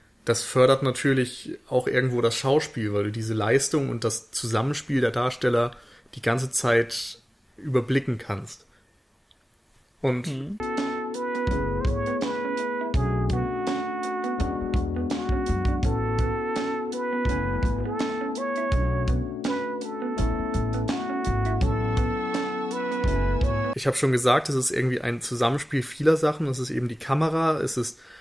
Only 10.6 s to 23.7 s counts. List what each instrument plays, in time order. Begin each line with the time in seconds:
Already playing: tine electric piano B3 C#4 E4 F#4, muted trumpet A4
10.63 closed hi-hat
10.77 clean electric guitar C#4, snare, clap, closed hi-hat
11.14 muted trumpet B4, muted clean electric guitar stroke, closed hi-hat
11.35 clean electric guitar B3, closed hi-hat
11.47 upright bass F#1, tine electric piano G#3 B3, clean electric guitar C#4, kick, closed hi-hat
11.51 tine electric piano E4 G#4
11.56 tine electric piano A3
11.81 muted trumpet C5, kick
11.86 upright bass G#1, muted trumpet C#5, muted clean electric guitar stroke, closed hi-hat
12.06 clean electric guitar B3, closed hi-hat
12.21 muted trumpet B4, snare, clap, closed hi-hat
12.45 clean electric guitar C#4
12.57 muted clean electric guitar stroke, closed hi-hat
12.81 clean electric guitar E4
12.94 upright bass B1, tine electric piano A3 C#4 D4 F#4, clean electric guitar C#4, muted trumpet G#4, kick, closed hi-hat
13.30 clean electric guitar B3, muted trumpet F#4, kick, closed hi-hat
13.67 clean electric guitar C#4, snare, clap, closed hi-hat
14.03 muted clean electric guitar stroke, closed hi-hat
14.24 clean electric guitar B3, closed hi-hat
14.39 upright bass E2, tine electric piano G#3 B3 D4 F#4, clean electric guitar C#4, closed hi-hat
14.61 muted upright bass stroke
14.74 upright bass E2, muted clean electric guitar stroke, kick, closed hi-hat
14.96 clean electric guitar B3
15.10 muted trumpet F#4, snare, clap, closed hi-hat
15.29 clean electric guitar C#4, muted upright bass stroke, kick
15.46 upright bass F#2, muted clean electric guitar stroke, closed hi-hat
15.65 clean electric guitar D4, kick, closed hi-hat
15.83 upright bass A1, tine electric piano B3 C#4 E4 F#4, clean electric guitar C#4, muted trumpet A4, kick, closed hi-hat
16.19 clean electric guitar B3, kick, closed hi-hat
16.56 clean electric guitar C#4, snare, clap, closed hi-hat
16.92 muted trumpet B4, muted clean electric guitar stroke, closed hi-hat
17.13 clean electric guitar B3
17.25 upright bass F#1, tine electric piano A3 B3, clean electric guitar C#4, kick, closed hi-hat
17.30 tine electric piano E4 G#5
17.63 upright bass G#1, muted clean electric guitar stroke, kick, closed hi-hat
17.85 clean electric guitar B3, muted trumpet A4
17.99 snare, clap, closed hi-hat
18.21 clean electric guitar C#4
18.35 muted trumpet C#5, muted clean electric guitar stroke, closed hi-hat
18.56 clean electric guitar E4, closed hi-hat
18.72 upright bass B1, tine electric piano A3 C#4 D4, clean electric guitar C#4, kick, closed hi-hat
18.76 tine electric piano F4
18.83 tine electric piano F#4
19.08 clean electric guitar B3, kick, closed hi-hat
19.44 clean electric guitar C#4, muted trumpet B4, snare, clap, closed hi-hat
19.81 muted trumpet A4, muted clean electric guitar stroke, closed hi-hat
20.02 clean electric guitar B3
20.17 upright bass A1, tine electric piano A3 B3 C#4 E4, clean electric guitar C#4, closed hi-hat
20.39 muted upright bass stroke
20.54 upright bass A1, muted clean electric guitar stroke, closed hi-hat
20.73 clean electric guitar B3, closed hi-hat
20.88 muted trumpet F#4, snare, clap, closed hi-hat
21.10 clean electric guitar C#4
21.24 upright bass G#1, muted clean electric guitar stroke, closed hi-hat
21.45 clean electric guitar E4, closed hi-hat
21.61 upright bass A1, tine electric piano F#3 B3 C#4 D#4, clean electric guitar C#4, string section A4 F#5 C#6 E6, muted trumpet A4, kick, closed hi-hat
21.71 tine electric piano E4
21.97 clean electric guitar B3, kick, closed hi-hat
22.34 clean electric guitar C#4, snare, clap, closed hi-hat
22.71 muted trumpet B4, muted clean electric guitar stroke, closed hi-hat
22.91 clean electric guitar B3, closed hi-hat
23.04 upright bass F#1, tine electric piano A3 B3, clean electric guitar C#4, string section G#5 B5 E6, kick, closed hi-hat
23.08 tine electric piano E4 F#4
23.16 tine electric piano G#5
23.41 upright bass G#1, muted trumpet C#5, muted clean electric guitar stroke, kick, closed hi-hat
23.64 clean electric guitar B3